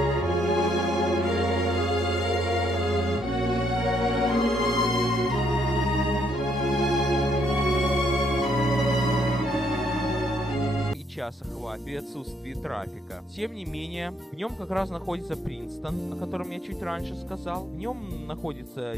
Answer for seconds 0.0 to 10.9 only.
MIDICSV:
0, 0, Header, 1, 6, 480
1, 0, Start_track
1, 0, Key_signature, -5, "major"
1, 0, Tempo, 993377
1, 125, Time_signature, 3, 2, 24, 8
1, 1566, Tempo, 1073345
1, 2046, Tempo, 1013514
1, 3006, Tempo, 1096892
1, 3486, Tempo, 1018676
1, 5133, End_track
2, 0, Start_track
2, 0, Title_t, "Violin section"
2, 0, Program_c, 0, 48
2, 0, Note_on_c, 0, 82, 78
2, 126, Note_off_c, 0, 82, 0
2, 126, Note_on_c, 0, 80, 96
2, 595, Note_off_c, 0, 80, 0
2, 606, Note_on_c, 0, 77, 94
2, 1548, Note_off_c, 0, 77, 0
2, 1572, Note_on_c, 0, 78, 91
2, 2039, Note_off_c, 0, 78, 0
2, 2047, Note_on_c, 0, 84, 103
2, 2525, Note_off_c, 0, 84, 0
2, 2530, Note_on_c, 0, 82, 85
2, 3002, Note_on_c, 0, 80, 98
2, 3009, Note_off_c, 0, 82, 0
2, 3483, Note_on_c, 0, 85, 98
2, 3484, Note_off_c, 0, 80, 0
2, 3956, Note_off_c, 0, 85, 0
2, 3964, Note_on_c, 0, 83, 93
2, 4443, Note_off_c, 0, 83, 0
2, 4448, Note_on_c, 0, 81, 80
2, 4918, Note_off_c, 0, 81, 0
2, 4926, Note_on_c, 0, 77, 75
2, 5133, Note_off_c, 0, 77, 0
2, 5133, End_track
3, 0, Start_track
3, 0, Title_t, "Violin section"
3, 0, Program_c, 1, 48
3, 0, Note_on_c, 1, 68, 56
3, 0, Note_on_c, 1, 73, 55
3, 1548, Note_off_c, 1, 68, 0
3, 1549, Note_off_c, 1, 73, 0
3, 1567, Note_on_c, 1, 66, 62
3, 1567, Note_on_c, 1, 73, 58
3, 2506, Note_off_c, 1, 73, 0
3, 2529, Note_on_c, 1, 68, 57
3, 2987, Note_off_c, 1, 66, 0
3, 2989, Note_off_c, 1, 68, 0
3, 3011, Note_on_c, 1, 65, 60
3, 3011, Note_on_c, 1, 73, 64
3, 4429, Note_off_c, 1, 65, 0
3, 4449, Note_on_c, 1, 66, 54
3, 4910, Note_off_c, 1, 66, 0
3, 4910, Note_off_c, 1, 73, 0
3, 4925, Note_on_c, 1, 65, 51
3, 4929, Note_on_c, 1, 68, 51
3, 5133, Note_off_c, 1, 65, 0
3, 5133, Note_off_c, 1, 68, 0
3, 5133, End_track
4, 0, Start_track
4, 0, Title_t, "Cello section"
4, 0, Program_c, 2, 48
4, 0, Note_on_c, 2, 68, 57
4, 122, Note_on_c, 2, 65, 67
4, 126, Note_off_c, 2, 68, 0
4, 593, Note_off_c, 2, 65, 0
4, 607, Note_on_c, 2, 70, 73
4, 844, Note_off_c, 2, 70, 0
4, 847, Note_on_c, 2, 68, 60
4, 1078, Note_on_c, 2, 70, 64
4, 1085, Note_off_c, 2, 68, 0
4, 1321, Note_off_c, 2, 70, 0
4, 1326, Note_on_c, 2, 68, 63
4, 1565, Note_on_c, 2, 66, 71
4, 1567, Note_off_c, 2, 68, 0
4, 1798, Note_off_c, 2, 66, 0
4, 1807, Note_on_c, 2, 70, 66
4, 2043, Note_off_c, 2, 70, 0
4, 2051, Note_on_c, 2, 68, 64
4, 2291, Note_off_c, 2, 68, 0
4, 2293, Note_on_c, 2, 66, 66
4, 2527, Note_off_c, 2, 66, 0
4, 2529, Note_on_c, 2, 65, 59
4, 2764, Note_off_c, 2, 65, 0
4, 2766, Note_on_c, 2, 63, 58
4, 3006, Note_on_c, 2, 65, 73
4, 3008, Note_off_c, 2, 63, 0
4, 3476, Note_off_c, 2, 65, 0
4, 3484, Note_on_c, 2, 66, 66
4, 3723, Note_off_c, 2, 66, 0
4, 3733, Note_on_c, 2, 65, 65
4, 3966, Note_on_c, 2, 63, 64
4, 3969, Note_off_c, 2, 65, 0
4, 4926, Note_off_c, 2, 63, 0
4, 4926, Note_on_c, 2, 61, 58
4, 5133, Note_off_c, 2, 61, 0
4, 5133, End_track
5, 0, Start_track
5, 0, Title_t, "Viola section"
5, 0, Program_c, 3, 48
5, 0, Note_on_c, 3, 56, 58
5, 0, Note_on_c, 3, 65, 58
5, 1549, Note_off_c, 3, 65, 0
5, 1550, Note_off_c, 3, 56, 0
5, 1569, Note_on_c, 3, 58, 64
5, 1571, Note_on_c, 3, 61, 64
5, 2507, Note_off_c, 3, 58, 0
5, 2508, Note_off_c, 3, 61, 0
5, 2534, Note_on_c, 3, 56, 51
5, 2536, Note_on_c, 3, 63, 54
5, 2993, Note_off_c, 3, 63, 0
5, 3016, Note_on_c, 3, 61, 59
5, 4431, Note_off_c, 3, 56, 0
5, 4451, Note_on_c, 3, 54, 58
5, 4911, Note_off_c, 3, 54, 0
5, 4934, Note_on_c, 3, 56, 61
5, 5133, Note_off_c, 3, 56, 0
5, 5133, Note_off_c, 3, 61, 0
5, 5133, End_track
6, 0, Start_track
6, 0, Title_t, "Double bass section"
6, 0, Program_c, 4, 48
6, 0, Note_on_c, 4, 37, 62
6, 106, Note_off_c, 4, 37, 0
6, 126, Note_on_c, 4, 41, 67
6, 1547, Note_off_c, 4, 41, 0
6, 1571, Note_on_c, 4, 34, 59
6, 2508, Note_off_c, 4, 34, 0
6, 2527, Note_on_c, 4, 36, 62
6, 3007, Note_off_c, 4, 36, 0
6, 3013, Note_on_c, 4, 37, 66
6, 3952, Note_off_c, 4, 37, 0
6, 3972, Note_on_c, 4, 35, 61
6, 4438, Note_off_c, 4, 35, 0
6, 4451, Note_on_c, 4, 33, 56
6, 4920, Note_off_c, 4, 33, 0
6, 4929, Note_on_c, 4, 32, 59
6, 5133, Note_off_c, 4, 32, 0
6, 5133, End_track
0, 0, End_of_file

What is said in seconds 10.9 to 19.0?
и часа хватит при отсутствии трафика. Тем не менее, в нем как раз находится Принстон, о котором я чуть раньше сказал. В нем находится